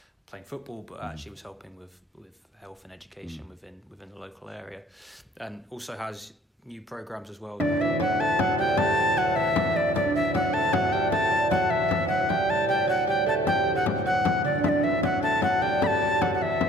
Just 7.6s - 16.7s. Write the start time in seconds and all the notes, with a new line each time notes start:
7.60 D2 A2 D3 D5, frame drum
7.80 E3 E5, frame drum
8.00 F#3 F#5, frame drum
8.20 A3 A5
8.39 F#3 F#5, frame drum
8.59 G3 G5, frame drum
8.77 A3 A5, frame drum
8.98 frame drum
9.17 F#3 F#5
9.36 E3 E5
9.56 E3, frame drum
9.76 D5, frame drum
9.95 D3 D5, frame drum
10.15 E3 E5, frame drum
10.34 F#3 F#5, frame drum
10.53 A3 A5
10.73 F#3 F#5, frame drum
10.92 G3 G5, frame drum
11.11 A3 A5, frame drum
11.31 G3, frame drum
11.51 F#3 F#5, frame drum
11.70 E3 E5, frame drum
11.89 E3, frame drum
12.08 F#3 F#5
12.29 D2 A2 G3 G5, frame drum
12.50 A5, frame drum
12.69 G3 G5
12.87 F#3 F#5
13.07 G3 G5
13.26 A3 A5, frame drum
13.47 G3 G5, frame drum
13.67 frame drum
13.75 F#3 F#5
13.86 frame drum
14.06 F#3 F#5
14.25 E3, frame drum
14.45 D3 D5, frame drum
14.63 D3 E5, frame drum
14.69 D5
14.84 E3 E5, frame drum
15.03 F#3 F#5, frame drum
15.23 A3 A5
15.41 F#3 F#5, frame drum
15.62 G3 G5, frame drum
15.82 A3 B5, frame drum
15.87 A5
16.01 G3, frame drum
16.21 F#3 F#5, frame drum
16.34 F#5
16.41 E3 E5
16.61 E3, frame drum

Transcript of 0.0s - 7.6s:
playing football, but mm. actually was helping with, with health and education mm. within within the local area, and also has new programs as well.